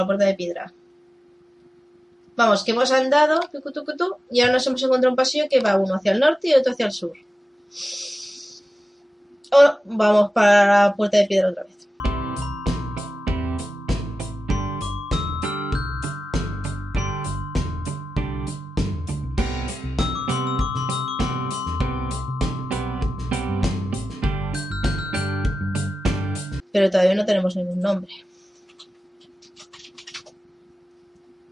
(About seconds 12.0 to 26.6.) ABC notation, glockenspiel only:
X:1
M:4/4
L:1/16
Q:1/4=99
K:C
V:1 name="Glockenspiel"
c'2 b12 z2 | c'2 d'2 e'2 f'2 g'8 | c'12 z4 | z4 e' d' c' e' d' c' e' d' c'2 c'2- |
c'6 z8 z2 | z2 g' f' g' f' g'8 z2 |]